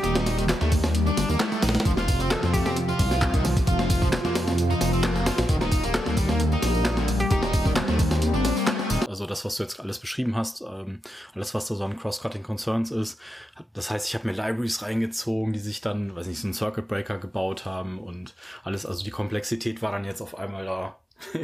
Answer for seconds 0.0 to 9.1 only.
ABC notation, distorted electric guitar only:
X:1
M:4/4
L:1/16
Q:1/4=132
K:Eblyd
V:1 name="Distorted electric guitar"
E E2 E, z A, z3 D2 B, A,2 E z | F, F2 C E, C A, C z F4 E, z2 | F F2 F, z B, z3 E2 C B,2 F z | E, E2 B, D, B, G, B, z E4 D, z2 |
E E2 E, z A, z3 D2 B, A,2 E z |]